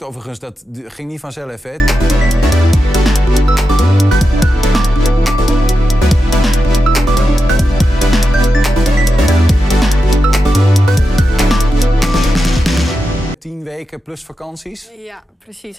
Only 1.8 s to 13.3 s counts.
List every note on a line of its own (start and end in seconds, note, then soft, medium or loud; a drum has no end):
1.80 1.98 E1 loud
1.80 1.97 G3 medium
1.80 1.97 B3 medium
1.80 1.97 D4 medium
1.80 1.97 E4 medium
1.80 1.97 B4 loud
1.80 2.70 B4 medium
1.80 4.17 D5 medium
1.80 2.70 E5 medium
1.80 2.69 D6 medium
1.89 1.99 D5 medium
1.89 clap loud
1.89 closed hi-hat medium
2.00 2.08 E1 loud
2.00 2.08 G3 medium
2.00 2.08 B3 medium
2.00 2.08 D4 medium
2.00 2.06 E4 medium
2.00 2.08 E4 medium
2.00 2.08 B4 loud
2.10 2.44 E1 loud
2.10 2.40 G3 medium
2.10 2.40 B3 medium
2.10 2.17 D4 medium
2.10 2.40 D4 medium
2.10 2.40 E4 medium
2.10 2.40 C#5 medium
2.10 closed hi-hat medium
2.21 2.25 D5 medium
2.21 2.52 B6 medium
2.31 closed hi-hat medium
2.42 2.50 E2 loud
2.42 2.50 G3 loud
2.42 2.50 B3 medium
2.42 2.46 D4 loud
2.42 2.50 D4 loud
2.42 2.50 E4 medium
2.42 2.50 C#5 loud
2.52 2.71 E2 loud
2.52 2.71 G3 loud
2.52 2.71 B3 loud
2.52 2.71 D4 medium
2.52 2.71 E4 medium
2.52 2.63 D5 medium
2.52 2.71 D5 loud
2.52 closed hi-hat medium
2.63 2.69 E4 medium
2.73 2.92 G1 loud
2.73 2.92 G3 loud
2.73 2.92 B3 medium
2.73 2.80 D4 medium
2.73 2.92 D4 loud
2.73 2.92 F#4 loud
2.73 2.92 A4 loud
2.73 4.20 A4 medium
2.73 6.08 F#5 medium
2.73 4.20 B5 medium
2.73 kick loud
2.73 closed hi-hat medium
2.85 2.88 B4 medium
2.94 3.25 G1 loud
2.94 3.24 G3 loud
2.94 3.24 B3 loud
2.94 3.24 D4 loud
2.94 3.24 F#4 medium
2.94 3.24 A4 loud
2.94 closed hi-hat medium
3.06 3.09 D4 loud
3.06 snare medium
3.15 3.26 B4 medium
3.15 closed hi-hat medium
3.27 3.67 G1 loud
3.27 3.67 G3 medium
3.27 3.67 B3 medium
3.27 3.67 D4 medium
3.27 3.33 F#4 medium
3.27 3.67 F#4 medium
3.27 3.67 A4 loud
3.37 3.44 D4 medium
3.37 closed hi-hat medium
3.48 3.52 B4 medium
3.48 3.57 E6 loud
3.58 clap loud
3.58 closed hi-hat medium
3.69 3.80 G1 loud
3.69 3.77 G3 medium
3.69 3.77 B3 medium
3.69 3.73 D4 loud
3.69 3.77 D4 medium
3.69 3.77 F#4 medium
3.69 3.77 A4 loud
3.69 3.78 D6 medium
3.79 4.09 G2 loud
3.79 4.09 G3 medium
3.79 4.09 B3 medium
3.79 4.09 D4 medium
3.79 4.09 F#4 medium
3.79 4.09 B4 medium
3.79 3.89 B4 medium
3.79 closed hi-hat medium
3.90 3.96 F#4 medium
4.00 4.07 D4 medium
4.00 closed hi-hat medium
4.11 4.19 G1 loud
4.11 4.19 G3 loud
4.11 4.19 B3 medium
4.11 4.19 D4 medium
4.11 4.19 F#4 medium
4.11 4.15 B4 medium
4.11 4.19 B4 loud
4.11 4.20 G6 loud
4.21 4.40 D1 loud
4.21 4.40 F#3 loud
4.21 4.40 B3 medium
4.21 4.40 D4 medium
4.21 4.40 E4 loud
4.21 9.45 B4 medium
4.21 4.40 D5 loud
4.21 9.45 E5 medium
4.21 6.09 D6 medium
4.21 kick medium
4.21 closed hi-hat medium
4.32 4.36 D4 loud
4.42 4.61 D1 loud
4.42 4.61 F#3 loud
4.42 4.61 B3 loud
4.42 4.61 D4 loud
4.42 4.61 E4 loud
4.42 4.61 A4 loud
4.42 4.53 B4 medium
4.42 4.53 F#6 medium
4.42 kick loud
4.42 closed hi-hat medium
4.53 4.59 E4 medium
4.63 4.94 D1 loud
4.63 4.93 F#3 loud
4.63 4.93 B3 loud
4.63 4.70 D4 medium
4.63 4.93 D4 medium
4.63 4.93 E4 medium
4.63 4.93 A4 loud
4.63 closed hi-hat medium
4.75 4.78 B4 medium
4.75 4.84 D6 medium
4.75 snare medium
4.84 closed hi-hat medium
4.96 5.36 D1 loud
4.96 5.35 F#3 medium
4.96 5.35 B3 medium
4.96 4.99 D4 loud
4.96 5.35 D4 medium
4.96 5.35 E4 medium
4.96 5.35 A4 loud
5.05 5.16 B4 medium
5.05 closed hi-hat medium
5.17 5.23 E4 medium
5.27 5.34 D4 medium
5.27 5.34 D6 medium
5.27 clap loud
5.27 closed hi-hat medium
5.38 5.46 D1 loud
5.38 5.46 F#3 medium
5.38 5.46 B3 medium
5.38 5.46 D4 medium
5.38 5.46 E4 medium
5.38 5.46 A4 loud
5.38 5.42 B4 medium
5.38 5.44 D6 medium
5.48 5.99 D1 loud
5.48 5.99 F#3 medium
5.48 5.99 B3 medium
5.48 5.99 D4 medium
5.48 5.58 D4 loud
5.48 5.99 E4 medium
5.48 5.99 B4 medium
5.48 closed hi-hat medium
5.59 5.65 E4 medium
5.69 5.79 F#4 medium
5.69 closed hi-hat medium
5.90 5.97 E5 medium
5.90 closed hi-hat medium
6.01 6.09 D2 loud
6.01 6.09 F#3 loud
6.01 6.09 B3 loud
6.01 6.09 D4 medium
6.01 6.09 E4 medium
6.01 6.09 B4 loud
6.01 6.10 D5 loud
6.11 6.31 E1 loud
6.11 6.30 G3 loud
6.11 6.30 B3 medium
6.11 6.30 D4 loud
6.11 6.30 B4 loud
6.11 6.22 D5 medium
6.11 10.93 D5 medium
6.11 9.46 D6 medium
6.11 kick loud
6.11 closed hi-hat medium
6.23 6.29 E4 medium
6.32 6.63 E1 loud
6.32 6.62 G3 loud
6.32 6.62 B3 medium
6.32 6.39 D4 medium
6.32 6.62 D4 loud
6.32 6.62 E4 medium
6.32 6.62 B4 loud
6.32 closed hi-hat medium
6.44 6.47 D5 medium
6.44 snare medium
6.53 6.64 B4 medium
6.53 closed hi-hat medium
6.65 7.05 E1 medium
6.65 7.04 G3 medium
6.65 7.04 B3 medium
6.65 7.04 D4 medium
6.65 6.68 D4 loud
6.65 7.04 E4 medium
6.65 7.04 B4 loud
6.75 6.85 D5 medium
6.75 closed hi-hat medium
6.86 6.92 E4 medium
6.86 6.95 E6 loud
6.96 7.03 D4 medium
6.96 clap loud
6.96 closed hi-hat medium
7.07 7.15 E1 medium
7.07 7.14 G3 medium
7.07 7.15 B3 medium
7.07 7.15 D4 medium
7.07 7.14 E4 medium
7.07 7.14 B4 loud
7.07 7.11 D5 medium
7.07 7.16 D6 medium
7.17 7.47 E1 loud
7.17 7.47 G3 medium
7.17 7.47 B3 medium
7.17 7.47 D4 medium
7.17 7.47 E4 medium
7.17 7.27 B4 medium
7.17 7.47 C#5 medium
7.17 closed hi-hat medium
7.28 7.32 D4 loud
7.38 7.48 D5 medium
7.38 closed hi-hat medium
7.49 7.57 E1 loud
7.49 7.57 G3 loud
7.49 7.57 B3 medium
7.49 7.57 D4 medium
7.49 7.57 E4 medium
7.49 7.55 E4 medium
7.49 7.57 C#5 loud
7.49 7.59 G6 medium
7.59 7.78 E1 loud
7.59 7.78 G3 loud
7.59 7.78 B3 medium
7.59 7.66 D4 medium
7.59 7.78 D4 medium
7.59 7.78 E4 loud
7.59 7.78 D5 loud
7.59 kick medium
7.59 closed hi-hat medium
7.70 7.74 D5 medium
7.80 8.00 E1 loud
7.80 7.99 G3 loud
7.80 7.99 B3 medium
7.80 7.99 D4 medium
7.80 7.99 E4 medium
7.80 7.91 B4 medium
7.80 7.99 B4 loud
7.80 kick loud
7.80 closed hi-hat medium
7.92 7.95 D4 loud
8.01 8.32 E1 loud
8.01 8.31 G3 loud
8.01 8.31 B3 medium
8.01 8.31 D4 medium
8.01 8.31 E4 loud
8.01 8.31 B4 loud
8.01 8.12 D5 medium
8.01 closed hi-hat medium
8.13 8.19 E4 medium
8.13 snare medium
8.22 8.29 D4 medium
8.22 closed hi-hat medium
8.34 8.74 E1 loud
8.34 8.73 G3 medium
8.34 8.73 B3 medium
8.34 8.73 D4 medium
8.34 8.73 E4 medium
8.34 8.73 B4 loud
8.34 8.38 D5 medium
8.34 8.43 G6 medium
8.43 8.54 B4 medium
8.43 closed hi-hat medium
8.55 8.59 D4 loud
8.55 8.64 A6 loud
8.65 8.75 D5 medium
8.65 clap loud
8.65 closed hi-hat medium
8.76 8.84 E1 loud
8.76 8.83 G3 medium
8.76 8.84 B3 medium
8.76 8.84 D4 medium
8.76 8.83 E4 medium
8.76 8.82 E4 medium
8.76 8.84 B4 loud
8.86 9.20 E1 loud
8.86 9.16 G3 medium
8.86 9.16 B3 medium
8.86 8.93 D4 medium
8.86 9.16 D4 medium
8.86 9.16 E4 medium
8.86 9.16 C#5 medium
8.86 closed hi-hat medium
8.97 9.01 D5 medium
8.97 9.28 B6 medium
9.07 9.18 B4 medium
9.07 closed hi-hat medium
9.18 9.26 E2 loud
9.18 9.26 G3 loud
9.18 9.26 B3 medium
9.18 9.22 D4 loud
9.18 9.26 D4 loud
9.18 9.26 E4 loud
9.18 9.26 C#5 loud
9.28 9.47 E2 loud
9.28 9.47 G3 loud
9.28 9.47 B3 medium
9.28 9.47 D4 medium
9.28 9.47 E4 medium
9.28 9.39 D5 medium
9.28 9.47 D5 loud
9.28 closed hi-hat medium
9.40 9.46 E4 medium
9.49 9.69 G1 loud
9.49 9.68 G3 loud
9.49 9.68 B3 medium
9.49 9.56 D4 medium
9.49 9.68 D4 loud
9.49 9.68 F#4 loud
9.49 9.68 A4 loud
9.49 10.96 A4 medium
9.49 12.84 F#5 medium
9.49 10.96 B5 medium
9.49 kick loud
9.49 closed hi-hat medium
9.61 9.64 B4 medium
9.70 10.01 G1 loud
9.70 10.00 G3 loud
9.70 10.00 B3 medium
9.70 10.00 D4 loud
9.70 10.00 F#4 medium
9.70 9.81 A4 medium
9.70 10.00 A4 loud
9.70 closed hi-hat medium
9.82 9.85 D4 loud
9.82 snare medium
9.91 10.02 B4 medium
9.91 closed hi-hat medium
10.03 10.43 G1 loud
10.03 10.43 G3 medium
10.03 10.43 B3 medium
10.03 10.43 D4 medium
10.03 10.09 F#4 medium
10.03 10.43 F#4 medium
10.03 10.43 A4 loud
10.13 10.20 D4 medium
10.13 closed hi-hat medium
10.24 10.28 B4 medium
10.24 10.33 E6 loud
10.34 10.44 A4 medium
10.34 clap loud
10.34 closed hi-hat medium
10.45 10.53 G1 loud
10.45 10.53 G3 medium
10.45 10.53 B3 medium
10.45 10.53 D4 medium
10.45 10.49 D4 loud
10.45 10.53 F#4 medium
10.45 10.53 A4 loud
10.45 10.55 D6 loud
10.55 10.85 G2 loud
10.55 10.85 G3 medium
10.55 10.85 B3 medium
10.55 10.85 D4 medium
10.55 10.85 F#4 medium
10.55 10.65 B4 medium
10.55 10.85 B4 medium
10.55 closed hi-hat medium
10.66 10.72 F#4 medium
10.76 10.83 D4 medium
10.76 closed hi-hat medium
10.87 10.95 G2 loud
10.87 10.95 G3 loud
10.87 10.95 B3 medium
10.87 10.95 D4 medium
10.87 10.95 F#4 medium
10.87 10.91 B4 medium
10.87 10.95 B4 loud
10.87 10.97 G6 medium
10.97 11.16 D1 loud
10.97 11.16 F#3 loud
10.97 11.16 B3 loud
10.97 11.16 D4 medium
10.97 11.16 E4 medium
10.97 11.08 A4 medium
10.97 12.85 B4 medium
10.97 11.16 D5 loud
10.97 12.85 E5 medium
10.97 12.86 D6 medium
10.97 kick medium
10.97 closed hi-hat medium
11.09 11.12 D4 loud
11.18 11.38 D1 loud
11.18 11.37 F#3 loud
11.18 11.37 B3 loud
11.18 11.37 D4 medium
11.18 11.37 E4 loud
11.18 11.37 A4 loud
11.18 11.29 B4 medium
11.18 11.29 F#6 loud
11.18 kick loud
11.18 closed hi-hat medium
11.30 11.36 E4 medium
11.39 11.70 D1 loud
11.39 11.69 F#3 loud
11.39 11.69 B3 loud
11.39 11.69 D4 loud
11.39 11.46 D4 medium
11.39 11.69 E4 loud
11.39 11.69 A4 loud
11.39 clap medium
11.39 closed hi-hat medium
11.51 11.54 B4 medium
11.51 11.60 D6 medium
11.51 snare medium
11.60 11.71 A4 medium
11.60 closed hi-hat medium
11.72 12.12 D1 medium
11.72 12.11 F#3 medium
11.72 12.11 B3 medium
11.72 12.11 D4 medium
11.72 11.76 D4 loud
11.72 12.11 E4 medium
11.72 12.11 A4 loud
11.82 11.92 B4 medium
11.82 closed hi-hat medium
11.93 11.99 E4 medium
12.03 12.10 D4 medium
12.03 12.10 D6 medium
12.03 snare medium
12.03 clap loud
12.03 closed hi-hat medium
12.14 12.22 D1 loud
12.14 12.22 F#3 medium
12.14 12.22 B3 medium
12.14 12.22 D4 medium
12.14 12.22 E4 medium
12.14 12.22 A4 loud
12.14 12.18 B4 medium
12.14 12.21 D6 medium
12.14 snare medium
12.24 12.54 D1 loud
12.24 12.54 F#3 medium
12.24 12.54 B3 medium
12.24 12.54 D4 medium
12.24 12.28 D4 medium
12.24 12.54 E4 medium
12.24 12.54 B4 medium
12.24 closed hi-hat medium
12.35 12.41 A4 medium
12.35 snare medium
12.45 12.49 E4 medium
12.45 snare medium
12.45 closed hi-hat medium
12.56 12.68 D1 loud
12.56 12.64 F#3 loud
12.56 12.64 B3 medium
12.56 12.64 D4 medium
12.56 12.64 E4 medium
12.56 12.64 B4 loud
12.56 kick medium
12.66 12.85 D2 loud
12.66 12.85 F#3 loud
12.66 12.85 B3 medium
12.66 12.85 D4 medium
12.66 12.70 D4 medium
12.66 12.85 E4 loud
12.66 12.85 D5 loud
12.66 snare loud
12.66 closed hi-hat medium
12.77 12.84 E4 medium
12.77 snare medium
12.85 13.34 E2 medium
12.85 13.34 E3 medium
12.85 13.34 G3 medium
12.85 13.34 D4 medium
12.85 13.34 F#4 medium
12.85 13.34 G4 medium
12.85 13.34 D5 medium
12.85 impact medium
12.89 13.34 E5 medium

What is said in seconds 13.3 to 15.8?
Tien weken plus vakanties. ja, precies.